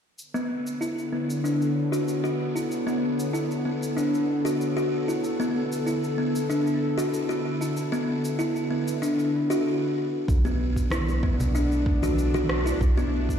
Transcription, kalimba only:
0.34 B3
0.81 E4
1.12 B3
1.44 D4
1.92 F#4
2.24 F#4
2.55 E4
2.87 B3
3.33 E4
3.65 B3
3.97 D4
4.45 F#4
4.77 F#4
5.08 E4
5.40 B3
5.87 E4
6.18 B3
6.50 D4
6.98 F#4
7.29 F#4
7.61 E4
7.92 B3
8.39 E4
8.71 B3
9.02 D4
9.50 F#4
10.45 B3
10.91 E4
11.23 B3
11.55 D4
12.03 F#4
12.34 F#4
12.66 E4
12.98 B3

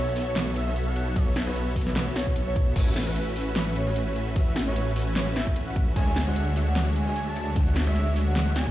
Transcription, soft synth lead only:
Already playing: C#5
0.27 C#5
0.56 E5
0.87 F#5
1.16 C#5
1.47 B4
1.87 B4
2.16 C#5
2.47 C#5
2.76 C#5
3.07 B4
3.47 B4
3.76 C#5
4.07 C#5
4.36 E5
4.67 C#5
5.07 C#5
5.36 E5
5.67 F#5
5.96 G#5
6.27 F#5
6.67 F#5
6.96 G#5
7.27 A5
7.56 F#5
7.87 E5
8.27 F#5
8.56 G#5

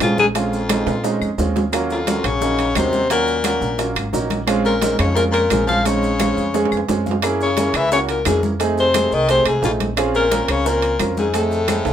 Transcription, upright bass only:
0.00 A#1
0.86 A#2
1.21 F2
1.38 D#2
2.24 A#1
2.76 D#2
3.61 A#1
3.96 G#1
4.13 A#1
4.99 F2
5.50 A#1
6.37 F2
6.71 F2
6.88 F#2
7.74 C#2
8.26 F2
9.11 C2
9.45 C2
9.62 A#1
10.49 C#2
11.00 F2
11.85 C2

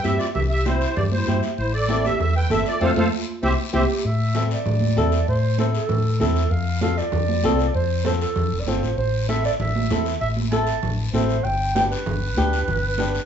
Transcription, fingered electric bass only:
0.05 G2
0.35 C2
0.97 G2
1.27 G2
1.58 A1
2.20 E2
2.50 G1
2.81 F2
2.96 F2
3.43 C2
3.74 C2
4.05 A2
4.66 A2
4.97 E2
5.28 A2
5.90 A2
6.21 E2
6.51 F2
7.13 F2
7.44 C2
7.75 F2
8.36 F2
8.52 F1
8.67 G1
8.82 A1
8.98 A1
9.59 A1
9.91 E2
10.21 A1
10.83 A1
11.14 A1
11.45 G1
12.06 G1
12.37 D2
12.68 G1

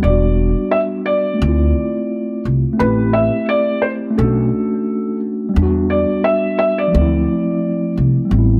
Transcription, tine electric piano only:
Already playing: G3
0.01 B3
0.05 D4
0.10 F#4
1.34 A3
1.39 C4
1.43 E4
1.48 F4
2.73 A3
2.77 C4
2.82 E4
2.87 G4
4.11 A3
4.15 C#4
4.20 D4
4.24 F#4
5.49 G3
5.54 B3
5.58 D4
5.63 F#4
6.88 F3
6.92 A3
6.97 C4
7.01 E4
8.25 G3
8.30 B3
8.35 C4
8.39 E4

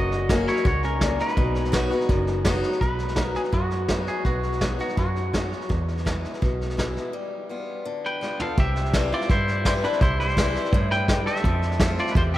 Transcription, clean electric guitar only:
Already playing: F#4 D#5
0.48 E4 C#5
0.67 F#4 C#5
0.84 C#4 A#4
1.20 D#4 B4
2.81 B4
3.22 A#4
3.36 G#4
3.54 F#4
4.08 G#4
4.26 F#4
4.81 F#4
4.99 F#4
8.06 B4 G5
8.41 A4 F5
8.60 G4 E5
9.14 F4 D5
9.31 E4 C5
9.67 E4 C5
9.84 D4 B4
10.02 E4 C5
10.20 E4 C5
10.91 B4 G5
11.26 A4 E5
12.00 F4 D5
12.11 B4
12.17 F4 C5
12.34 G4

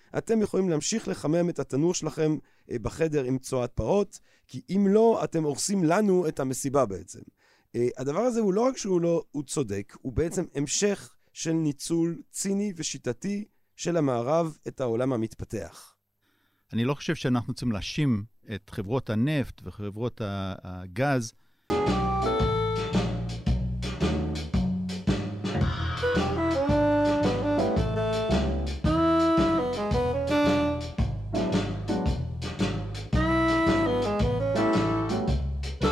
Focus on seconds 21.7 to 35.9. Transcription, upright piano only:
21.70 B3 D4 F#4 G#4
22.22 B3 C#4 E4 G4
24.00 A3 C#4 D#4 F#4
27.57 G3 A3 B3 C#4 E4
28.28 G3 A3 B3 C#4 E4
31.32 F#3 G#3 B3 D4 E4
31.88 F#3 G#3 B3 D4 F#4
33.66 F#3 G#3 B3 D4 E4
34.54 G3 A3 B3 C#4 E4
35.09 G3 A3 B3 C#4 F#4

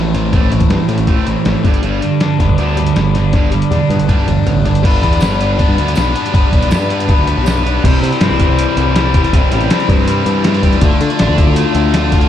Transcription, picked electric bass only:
Already playing: A1
0.70 G2
0.89 A2
0.99 A1
1.26 A1
1.46 A1
1.64 G1
1.83 G1
2.40 G1
2.58 D2
2.96 G1
3.71 E2
3.90 G2
3.99 G1
4.27 G1
4.46 A1
4.65 G1
4.84 G1
5.03 E2
5.22 G1
5.69 G2
5.78 D2
5.97 B1
6.34 G1
6.53 B1
6.71 G2
7.19 D2
7.37 B1
7.84 C2
8.03 C3
8.21 G2
8.30 C2
8.49 C2
8.77 C2
9.33 C2
9.52 A1
9.89 G2
10.26 G2
10.82 D2
11.01 D3
11.20 A1
11.29 D2
11.47 D2
11.75 D2

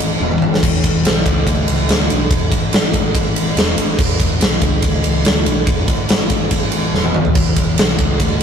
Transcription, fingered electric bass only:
Already playing: G#1
0.20 E1
0.41 G#1
0.63 E1
0.84 E1
1.04 B1
1.26 C#2
1.47 D2
1.68 C#2
1.89 D2
2.10 B1
2.30 E1
2.52 G#1
2.73 G#1
3.15 G#1
3.56 E1
3.77 G#1
3.99 E1
4.19 E1
4.41 B1
4.61 C#2
4.83 D2
5.04 C#2
5.25 D2
5.45 B1
5.67 E1
5.88 G#1
6.09 G#1
6.51 G#1
6.94 E1
7.16 G#1
7.35 E1
7.56 E1
7.79 B1
7.99 C#2
8.20 D2

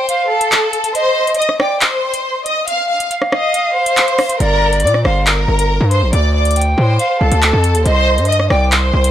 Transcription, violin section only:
Already playing: C5 C6
0.30 A4 A5
0.95 C5 C6
1.38 D#5 D#6
1.60 D5 D6
1.81 C5 C6
2.46 D#5 D#6
2.68 F5 F6
2.89 F5 F6
3.33 D#5 D#6
3.75 C5 C6
4.40 A#4 A#5
4.84 D5 D6
5.05 C5 C6
5.27 A#4 A#5
5.91 C5 C6
6.13 D5 D6
6.35 D5 D6
6.77 C5 C6
7.20 A4 A5
7.86 C5 C6
8.28 D#5 D#6
8.51 D5 D6
8.72 C5 C6

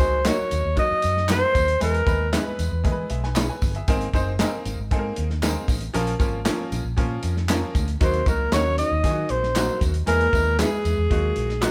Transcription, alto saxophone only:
Already playing: C5
0.27 C#5
0.79 D#5
1.31 C5
1.83 A#4
2.35 B4
8.03 C5
8.28 A#4
8.53 C#5
8.78 D#5
9.30 C5
10.07 A#4
10.59 G#4

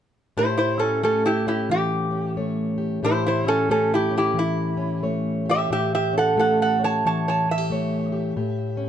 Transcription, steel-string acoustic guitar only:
0.37 A2 G4
0.78 C#4
1.03 A3 G4
1.47 C#4
1.70 E3
2.11 C#4
2.37 A3 C#5
2.78 G4
3.03 A2 G4
3.44 C#4
3.69 A3 G4
4.11 C#4
4.34 E3
4.77 C#4
5.03 A3 C#5
5.45 G4
5.70 A2 G4
6.13 C#4
6.37 A3 G4
6.80 C#5
7.05 E3
7.46 E4
7.58 G4
7.70 A3 C#5
8.12 G4
8.36 A2 G4
8.77 C#4

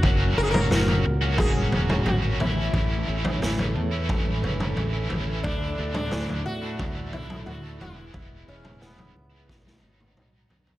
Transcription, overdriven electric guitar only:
0.03 F#3 A#3 C#4 F#4
0.36 F#3 A#3 C#4 F#4
0.70 F#3 A#3 C#4 F#4
0.88 A#3 C#4 F#4
1.05 muted overdriven electric guitar stroke
1.21 A#3 C#4 F#4
1.37 F#3 A#3 C#4 F#4
1.54 A#3 C#4 F#4
1.70 F#3 A#3 C#4 F#4
2.22 A#3 C#4 F#4
2.38 A2 E3 A3 C#4 E4
2.56 A3 C#4 E4
2.73 A2 E3 A3 C#4 E4
3.07 E3 A3 C#4 E4
3.41 A2 E3 A3 C#4 E4
3.58 A3 C#4 E4
3.75 muted overdriven electric guitar stroke
3.91 A3 C#4 E4
4.09 A2 E3 A3 C#4 E4
4.25 A3 C#4 E4
4.42 E3 A3 C#4 E4
4.93 A3 C#4 E4
5.09 E3 A3 C#4 E4
5.27 A3 C#4 E4
5.45 D3 A3 D4 E4
5.78 D3 A3 D4 E4
6.12 D3 A3 D4 E4
6.28 A3 D4 E4
6.45 muted overdriven electric guitar stroke
6.62 A3 D4 E4
6.78 D3 A3 D4 E4
6.95 A3 D4 E4
7.12 D3 A3 D4 E4
7.62 A3 D4 E4
7.79 E3 G#3 B3 E4
7.96 G#3 B3 E4
8.13 E3 G#3 B3 E4
8.46 E3 G#3 B3 E4
8.80 E3 G#3 B3 E4
8.98 G#3 B3 E4
9.15 muted overdriven electric guitar stroke
9.31 G#3 B3 E4
9.47 B2 D#3 F#3 B3 D#4
9.65 F#3 B3 D#4
9.81 D#3 F#3 B3 D#4
10.32 F#3 B3 D#4
10.49 D#3 F#3 B3 D#4
10.65 F#3 B3 D#4

